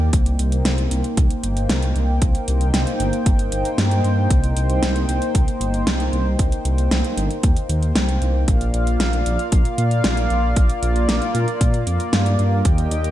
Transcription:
Already playing: A#3 D5
0.13 C2 D#4 C5 G5, kick, closed hi-hat
0.26 closed hi-hat
0.39 C2, closed hi-hat
0.52 closed hi-hat
0.65 C2, snare, closed hi-hat
0.78 closed hi-hat
0.91 C2, closed hi-hat
1.04 closed hi-hat
1.17 C2, kick, closed hi-hat
1.30 closed hi-hat
1.44 G1, closed hi-hat
1.57 closed hi-hat
1.69 C2, snare, closed hi-hat
1.82 closed hi-hat
1.96 C2, closed hi-hat
2.22 C2, kick, closed hi-hat
2.35 closed hi-hat
2.48 C2, closed hi-hat
2.61 closed hi-hat
2.74 C2, snare, closed hi-hat
2.87 closed hi-hat
3.00 G1, closed hi-hat
3.13 closed hi-hat
3.26 G1, kick, closed hi-hat
3.39 closed hi-hat
3.52 G1, closed hi-hat
3.65 closed hi-hat
3.78 G2, snare, closed hi-hat
3.91 closed hi-hat
4.04 G2, closed hi-hat
4.31 C2, kick, closed hi-hat
4.44 closed hi-hat
4.56 C2, closed hi-hat
4.70 closed hi-hat
4.82 C2, snare, closed hi-hat
4.96 closed hi-hat
5.08 C2, closed hi-hat
5.22 closed hi-hat
5.35 C2, kick, closed hi-hat
5.48 closed hi-hat
5.61 G1, closed hi-hat
5.74 closed hi-hat
5.87 C2, snare, closed hi-hat
6.00 closed hi-hat
6.13 C2, closed hi-hat
6.39 C2, kick, closed hi-hat
6.52 closed hi-hat
6.65 C2, closed hi-hat
6.78 closed hi-hat
6.91 C2, snare, closed hi-hat
7.04 closed hi-hat
7.17 G1, closed hi-hat
7.31 closed hi-hat
7.43 D#2, kick, closed hi-hat
7.57 closed hi-hat
7.69 D#2, closed hi-hat
7.83 closed hi-hat
7.96 C2, snare, closed hi-hat
8.09 closed hi-hat
8.22 C2, closed hi-hat
8.48 A#1 A#3 F4 D5 F5, kick, closed hi-hat
8.61 closed hi-hat
8.74 A#1, closed hi-hat
8.87 closed hi-hat
9.00 A#1, snare, closed hi-hat
9.13 closed hi-hat
9.26 A#1, closed hi-hat
9.39 closed hi-hat
9.52 A#1, kick, closed hi-hat
9.65 closed hi-hat
9.78 A#2, closed hi-hat
9.91 closed hi-hat
10.04 A#1, snare, closed hi-hat
10.17 closed hi-hat
10.30 A#1, closed hi-hat
10.56 A#1, kick, closed hi-hat
10.70 closed hi-hat
10.83 A#1, closed hi-hat
10.96 closed hi-hat
11.09 A#1, snare, closed hi-hat
11.22 closed hi-hat
11.35 A#2, closed hi-hat
11.48 closed hi-hat
11.61 A#2, kick, closed hi-hat
11.74 closed hi-hat
11.87 F2, closed hi-hat
12.00 closed hi-hat
12.13 G2, snare, closed hi-hat
12.26 closed hi-hat
12.39 G2, closed hi-hat
12.65 D#2 G4 D#5 G5, kick, closed hi-hat
12.78 closed hi-hat
12.91 D#2, closed hi-hat
13.04 closed hi-hat

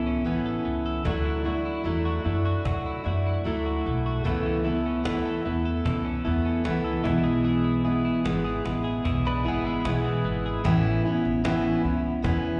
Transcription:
Already playing: C#2 E3 B3 C#4 E4 A4
0.06 C#4
0.24 A1 E3 B3 C#4 E4
0.46 A4
0.65 C#2 B3
0.86 A4
1.04 D2 D3 F#3 A3 D4 E4 F#4, cajon bass
1.26 E4
1.44 A3 D4 E4 F#4
1.65 E4
1.84 E2 F#3 A3 D4 E4
2.05 F#4
2.24 F#2 A3 D4 E4
2.45 F#4
2.65 D2 F#3 F#4, cajon bass
2.86 E4
3.04 F#2 A3 D4 E4 F#4
3.26 E4
3.44 D2 F#3 A3 D4 E4
3.66 F#4
3.86 B1 A3
4.06 F#4
4.24 C#2 C#3 E3 A3 B3 E4 A4, cajon bass
4.45 C#4
4.64 A3 B3 E4 A4
4.86 C#4
5.04 D2 E3 A3 B3 E4, cajon slap
5.26 A4
5.45 E2 A3 B3 E4
5.65 A4
5.85 C#2 E3 A4, cajon bass
6.05 C#4
6.24 E2 A3 B3 E4 A4
6.45 C#4
6.64 C#2 E3 A3 B3 E4, cajon slap
6.84 A4
7.04 B1 B2 E3 G#3 B3 E4, cajon bass
7.24 G#4
7.44 E3 G#4
7.64 E4
7.84 G#3 B3 E4 G#4
8.05 E4
8.24 G#1 E3 G#3 B3 E4, cajon slap
8.45 G#4
8.65 A1 G#3 B3 E4, cajon slap
8.84 G#4
9.05 B1 E3 G#4, cajon bass
9.25 D4 E4 B4
9.44 G#1 G#3 B3 E4 G#4
9.65 G#3 E4
9.84 B1 E3 G#3 B3 E4, cajon slap
10.05 G#4
10.24 G#1 B3
10.46 G#4
10.64 A1 A2 E3 B3 C#4 E4, cajon bass
11.05 B3 C#4 E4
11.25 A1
11.44 A2 E3 B3 C#4 E4, cajon slap
11.84 C#2 B3 C#4 E4
12.22 E2 E3 B3 C#4 E4, cajon bass

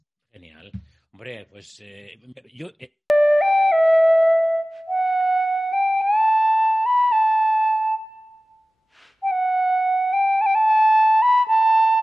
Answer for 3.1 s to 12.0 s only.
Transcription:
Already playing: D5
3.41 G5
3.72 E5
4.88 F#5
5.73 G5
6.01 A5
6.86 B5
7.12 A5
9.23 G5
9.31 F#5
10.13 G5
10.41 A5
10.46 G5
10.55 A5
11.22 B5
11.48 A5

